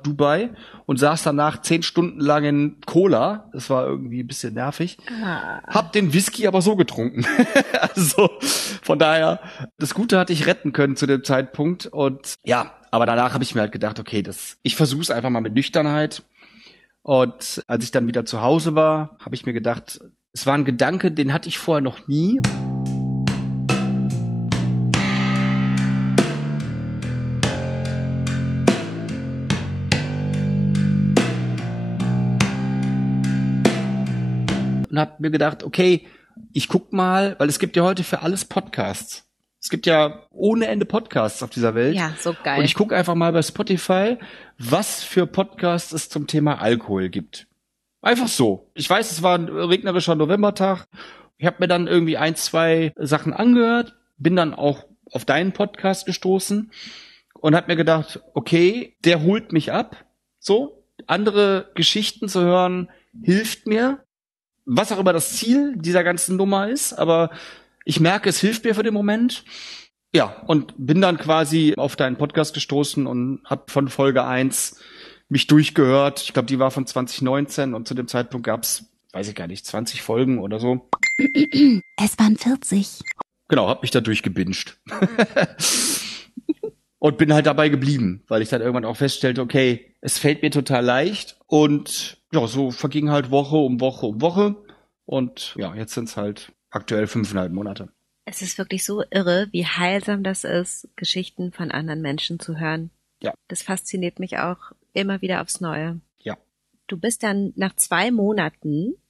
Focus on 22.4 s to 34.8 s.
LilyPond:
<<
  \new Staff \with { instrumentName = "Fingered electric bass" } { \clef bass \time 6/8 \key g \dorian \tempo 4. = 48 c,4. c,8 bes,,8 b,,8 | c,4. d,8 ees,,8 e,,8 | f,,4. a,,8 f,,8 ges,,8 | g,,4. b,,8 bes,,8 b,,8 |
c,4. c,8 b,,8 c,8 | }
  \new DrumStaff \with { instrumentName = "Drums" } \drummode { \time 6/8 <hh bd>8 hh8 <hh bd>8 <hh ss>8 hh8 <hh bd>8 | <cymc bd>8 cymr8 cymr8 <cymr sn>8 cymr8 cymr8 | <bd cymr>8 cymr8 cymr8 <cymr sn>8 cymr8 <bd cymr>8 | <bd cymr>8 cymr8 cymr8 <cymr sn>8 cymr8 cymr8 |
<bd cymr>8 cymr8 cymr8 <cymr sn>8 cymr8 <bd cymr>8 | }
>>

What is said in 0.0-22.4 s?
Dubai und saß danach zehn Stunden lang in Cola. Das war irgendwie ein bisschen nervig. Ah. Hab den Whisky aber so getrunken. also von daher, das Gute hatte ich retten können zu dem Zeitpunkt. Und ja, aber danach habe ich mir halt gedacht, okay, das, ich versuche es einfach mal mit Nüchternheit. Und als ich dann wieder zu Hause war, habe ich mir gedacht, es war ein Gedanke, den hatte ich vorher noch nie